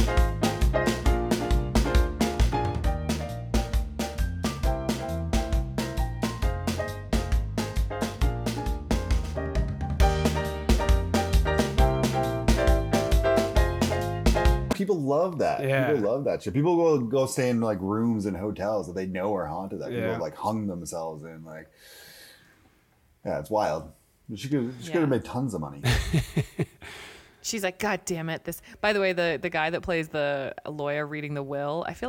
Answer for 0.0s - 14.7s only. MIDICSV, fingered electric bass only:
0, 0, Header, 1, 2, 480
1, 0, Start_track
1, 0, Key_signature, -3, "major"
1, 0, Tempo, 446097
1, 1143, Time_signature, 4, 2, 24, 8
1, 15846, End_track
2, 0, Start_track
2, 0, Title_t, "Fingered electric bass"
2, 0, Program_c, 0, 33
2, 0, Note_on_c, 0, 34, 98
2, 117, Note_off_c, 0, 34, 0
2, 184, Note_on_c, 0, 32, 92
2, 591, Note_off_c, 0, 32, 0
2, 663, Note_on_c, 0, 36, 98
2, 894, Note_off_c, 0, 36, 0
2, 945, Note_on_c, 0, 35, 93
2, 1117, Note_off_c, 0, 35, 0
2, 1140, Note_on_c, 0, 34, 109
2, 1548, Note_off_c, 0, 34, 0
2, 1621, Note_on_c, 0, 36, 97
2, 2028, Note_off_c, 0, 36, 0
2, 2096, Note_on_c, 0, 38, 87
2, 2506, Note_off_c, 0, 38, 0
2, 2581, Note_on_c, 0, 34, 89
2, 2989, Note_off_c, 0, 34, 0
2, 3057, Note_on_c, 0, 39, 89
2, 3467, Note_off_c, 0, 39, 0
2, 3538, Note_on_c, 0, 34, 70
2, 3948, Note_off_c, 0, 34, 0
2, 4015, Note_on_c, 0, 38, 79
2, 4427, Note_off_c, 0, 38, 0
2, 4502, Note_on_c, 0, 41, 86
2, 4734, Note_off_c, 0, 41, 0
2, 4774, Note_on_c, 0, 37, 82
2, 4952, Note_off_c, 0, 37, 0
2, 4987, Note_on_c, 0, 36, 86
2, 5395, Note_off_c, 0, 36, 0
2, 5468, Note_on_c, 0, 40, 80
2, 5699, Note_off_c, 0, 40, 0
2, 5735, Note_on_c, 0, 38, 67
2, 5914, Note_off_c, 0, 38, 0
2, 5946, Note_on_c, 0, 36, 77
2, 6356, Note_off_c, 0, 36, 0
2, 6430, Note_on_c, 0, 34, 77
2, 6840, Note_off_c, 0, 34, 0
2, 6914, Note_on_c, 0, 29, 92
2, 7323, Note_off_c, 0, 29, 0
2, 7394, Note_on_c, 0, 31, 75
2, 7626, Note_off_c, 0, 31, 0
2, 7667, Note_on_c, 0, 29, 68
2, 7844, Note_off_c, 0, 29, 0
2, 7874, Note_on_c, 0, 32, 90
2, 8284, Note_off_c, 0, 32, 0
2, 8358, Note_on_c, 0, 31, 70
2, 8767, Note_off_c, 0, 31, 0
2, 8841, Note_on_c, 0, 34, 79
2, 9249, Note_off_c, 0, 34, 0
2, 9325, Note_on_c, 0, 38, 72
2, 9554, Note_off_c, 0, 38, 0
2, 9589, Note_on_c, 0, 41, 63
2, 9795, Note_off_c, 0, 41, 0
2, 9795, Note_on_c, 0, 39, 82
2, 10206, Note_off_c, 0, 39, 0
2, 10278, Note_on_c, 0, 37, 80
2, 10688, Note_off_c, 0, 37, 0
2, 10758, Note_on_c, 0, 39, 105
2, 11168, Note_off_c, 0, 39, 0
2, 11240, Note_on_c, 0, 38, 84
2, 11648, Note_off_c, 0, 38, 0
2, 11711, Note_on_c, 0, 41, 100
2, 12201, Note_off_c, 0, 41, 0
2, 12201, Note_on_c, 0, 39, 91
2, 12431, Note_off_c, 0, 39, 0
2, 12471, Note_on_c, 0, 37, 106
2, 12647, Note_off_c, 0, 37, 0
2, 12678, Note_on_c, 0, 36, 113
2, 13156, Note_off_c, 0, 36, 0
2, 13156, Note_on_c, 0, 34, 92
2, 13563, Note_off_c, 0, 34, 0
2, 13634, Note_on_c, 0, 32, 93
2, 14042, Note_off_c, 0, 32, 0
2, 14117, Note_on_c, 0, 31, 97
2, 14522, Note_off_c, 0, 31, 0
2, 14595, Note_on_c, 0, 29, 106
2, 15077, Note_off_c, 0, 29, 0
2, 15077, Note_on_c, 0, 32, 91
2, 15481, Note_off_c, 0, 32, 0
2, 15551, Note_on_c, 0, 36, 97
2, 15846, Note_off_c, 0, 36, 0
2, 15846, End_track
0, 0, End_of_file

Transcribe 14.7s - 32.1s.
People love that. Yeah. People love that shit. People go go stay in like rooms and hotels that they know are haunted. That people Yeah. have, like hung themselves in. Like, yeah, it's wild. She could she Yeah. could have made tons of money. She's like, God damn it! This. By the way, the the guy that plays the lawyer reading the will, I feel